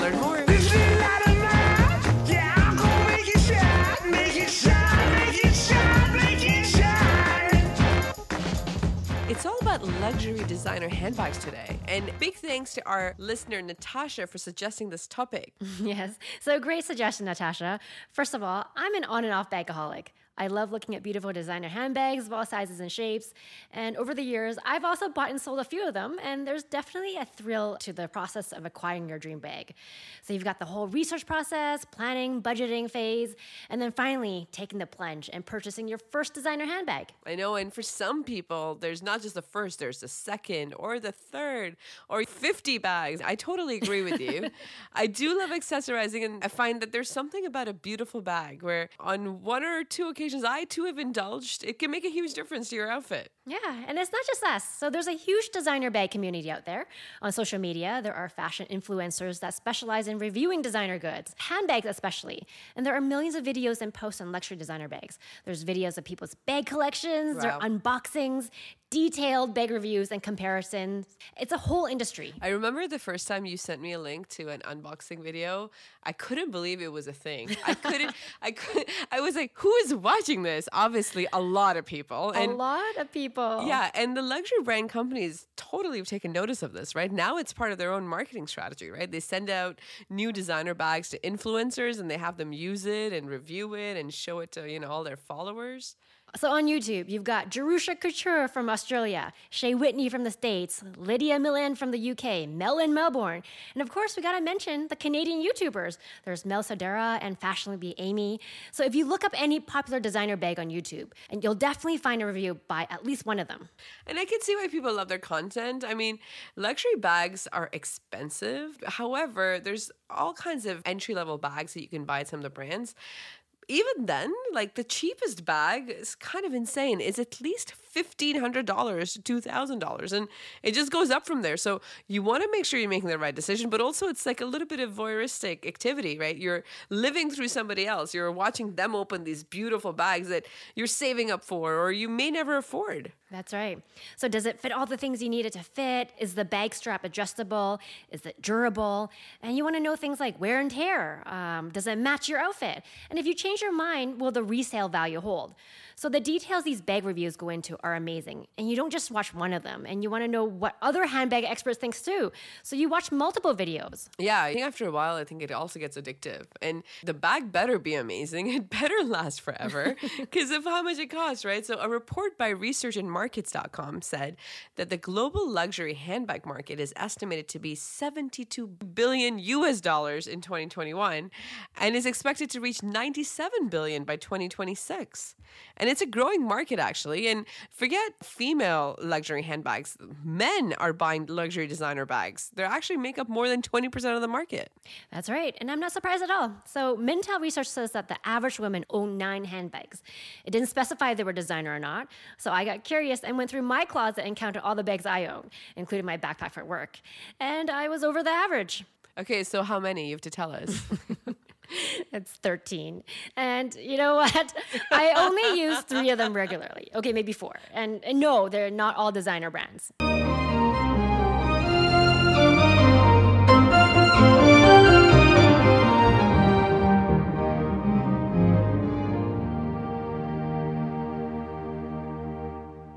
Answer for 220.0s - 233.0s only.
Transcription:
Already playing: D#2 D#4 D#5 D#6
220.27 C4 C5 C6
220.50 A#3 A#4 A#5
220.73 C2 C4 C5 C6
220.96 G#3 G#4 G#5
221.20 G3 G4 G5
221.42 D#4 D#5 D#6
221.65 F1 F2 F4 F5 F6
222.35 D4 D5 D6
222.58 G1 G2 D#4 D#5 D#6
222.81 C4 C5 C6
223.03 A#3 A#4 A#5
223.49 G#1 G#2 C4 C5 C6
223.60 G#2
223.71 G#1 G#2 F4 F5 F6
223.83 G#2
223.94 A1 A2 F4 F5 F6
224.17 A1 A2 C4 C5 C6
224.40 A#1 A#2 D4 D5 D6
224.52 A#2
224.63 A#1 A#2 G4 G5 G6
224.76 A#2
224.87 C2 C3 F4 F5 F6
225.11 C2 C3 D#4 D#5 D#6
225.34 G#1 G#2 D4 D5 D6
225.47 G#2
225.57 G#1 G#2 C4 C5 C6
225.70 G#2
225.82 A#1 A#2 A#3 A#4 A#5
226.07 A#1 A#2
226.20 G#3 G#4 G#5
226.32 D#2 D#3 G3 G4 G5
226.45 D#3
226.58 D#2 D#3
226.71 D#3
226.83 D#2 G3
227.08 D#2 D#3
227.26 F3
227.32 D#2 D#3 A#3 G4 D#5
227.56 D#4 A#4
227.70 G3
227.81 C2 G#3 C4 G4 D#5
228.05 G3 D#4 C5
228.30 G#1 F3 C4 G#4 D#5
228.56 D#3 D#4 C5
228.69 D3
228.82 A#1 G#3 G#4 D5
229.11 A#3 F4 A#4
229.40 D#2 D#3 A#3 G4 A#4

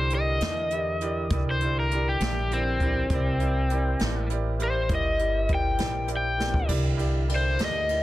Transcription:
Already playing: C2 D3 E4 G4 A#4 C5
0.10 E4 G4 A#4 D5, closed hi-hat
0.15 D#5
0.41 E2 E4 G4 A#4 D5, snare, closed hi-hat
0.70 E4 G4 A#4 D5, closed hi-hat
1.01 E4 G4 A#4 D5, closed hi-hat
1.30 C2 E4 G4 A#4 D5, kick, closed hi-hat
1.51 C5
1.61 E4 G4 A#4 D5, closed hi-hat
1.79 A#4
1.91 E4 G4 A#4 D5, closed hi-hat
2.09 G4
2.20 A#1 E4 G4 A#4 D5, snare, closed hi-hat
2.51 C4 E4 G4 A#4 D5, closed hi-hat
2.80 E4 G4 A#4 D5, kick, closed hi-hat
3.10 C2 E4 G4 A#4 C5 D5, kick, closed hi-hat
3.40 E4 G4 A#4 D5, closed hi-hat
3.70 E4 G4 A#4 D5, closed hi-hat
3.99 A1 E4 G4 A#4 D5, snare, closed hi-hat
4.30 E4 G4 A#4 D5, closed hi-hat
4.59 E4 G4 A#4 D5, closed hi-hat
4.63 C5
4.89 G1 E4 G4 A#4 D5, kick, closed hi-hat
4.95 D#5
5.19 E4 G4 A#4 D5, closed hi-hat
5.49 E4 G4 A#4 D5, kick, closed hi-hat
5.54 G5
5.78 A#1 E4 G4 A#4 D5, snare, closed hi-hat
6.08 E4 G4 A#4 D5, closed hi-hat
6.17 G5
6.38 A3 B3 E4 G4 A#4 D5, snare
6.45 C4 D4
6.50 E4 F4, kick
6.56 G4 A4
6.63 B4 C5
6.67 C2 D3 E4 G4 A#4 D5, kick, crash
6.97 E4 G4 A#4 D5, ride
7.28 E4 G4 A#4 D5, ride
7.36 C5
7.59 D2 E4 G4 A#4 D5, snare, ride
7.65 D#5
7.89 E4 G4 A#4 D5, ride

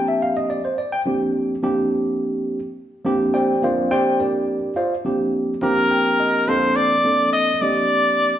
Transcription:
Already playing: F3 A#3 C4 D4 G4
0.08 E5
0.22 F5
0.37 D#5
0.50 D5
0.65 C5
0.78 D5
0.92 G5
1.06 F3 A#3 C4 D4 G4
1.63 F3 A#3 C4 D4 G4
3.05 F3 A#3 C4 D4 G4
3.34 G4 C5 D5 G5
3.62 F3 A#3 C4 D4 F4 A#4 C5 D5 F5
3.91 G4 C5 D5 G5
4.20 D4 G4 A#4 D5
4.76 F4 C5 D5 F5
5.05 F3 A#3 C4 D4 G4
5.62 F3 A#3 C4 D4 G4 A#4
5.91 G5
6.20 D#5
6.47 F3 A#3 C4 D4 A4 C5
6.76 D5
7.04 F3 A#3 C4 D4 A4
7.33 D#5
7.61 F3 A#3 C4 D4 G4 D5

